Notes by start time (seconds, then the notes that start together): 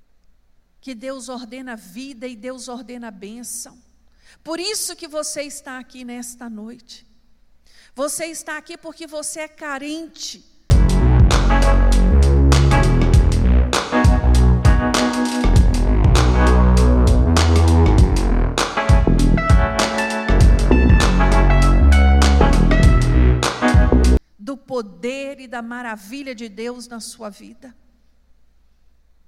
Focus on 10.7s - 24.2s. Already playing: F#1 A3 C#4 E4 F#4
10.71 kick, closed hi-hat
10.89 closed hi-hat
11.01 B1
11.20 F#1, kick
11.32 clap, closed hi-hat
11.50 A3 C#4 E4 G#4
11.62 cross-stick, closed hi-hat
11.92 closed hi-hat
12.11 C#2
12.23 closed hi-hat
12.53 clap, closed hi-hat
12.71 E1 A3 C#4 E4 G#4, cross-stick, closed hi-hat
12.83 closed hi-hat
13.02 cross-stick
13.14 E1, kick, closed hi-hat
13.32 closed hi-hat
13.44 B1
13.74 clap, closed hi-hat
13.92 B3 D#4 F#4 G#4
14.04 kick, closed hi-hat
14.23 B1
14.35 closed hi-hat
14.65 B3 D#4 F#4 G#4, kick, closed hi-hat
14.95 clap, closed hi-hat
15.13 closed hi-hat
15.25 closed hi-hat
15.28 closed hi-hat
15.32 closed hi-hat
15.35 closed hi-hat
15.41 E1, cross-stick, closed hi-hat
15.56 kick, closed hi-hat
15.74 closed hi-hat
15.86 G#1
16.04 B1, kick
16.16 clap, closed hi-hat
16.34 B1 B3 D#4 F#4 G#4
16.47 cross-stick, closed hi-hat
16.77 closed hi-hat
16.95 B1
17.07 kick, closed hi-hat
17.26 E2
17.37 clap, closed hi-hat
17.56 cross-stick, closed hi-hat
17.68 closed hi-hat
17.86 G#1, cross-stick
17.98 F#1, kick, closed hi-hat
18.16 closed hi-hat
18.29 E1
18.59 clap, closed hi-hat
18.77 A3 C#4 E4 G#4
18.89 kick, closed hi-hat
19.07 E1
19.19 closed hi-hat
19.37 E5
19.49 A3 C#4 E4 F#4, kick, closed hi-hat
19.80 clap, closed hi-hat
19.98 A5, closed hi-hat
20.10 A5, closed hi-hat
20.29 F#1, cross-stick
20.41 kick, closed hi-hat
20.59 closed hi-hat
20.71 B1 A5
20.89 F#1 A5, kick
21.01 clap, closed hi-hat
21.19 A3 C#4 E4 G#4
21.32 cross-stick, closed hi-hat
21.50 E5
21.62 closed hi-hat
21.80 C#2
21.92 F#5, closed hi-hat
22.23 clap, closed hi-hat
22.41 E1 A3 C#4 E4 G#4
22.53 cross-stick, closed hi-hat
22.71 E5, cross-stick
22.83 E1, kick, closed hi-hat
23.02 closed hi-hat
23.14 B1
23.44 clap, closed hi-hat
23.62 B3 D#4 F#4 G#4
23.68 closed hi-hat
23.74 kick
23.92 B1
24.04 closed hi-hat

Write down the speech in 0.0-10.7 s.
que Deus ordena a vida e Deus ordena a bênção. Por isso que você está aqui nesta noite. Você está aqui porque você é carente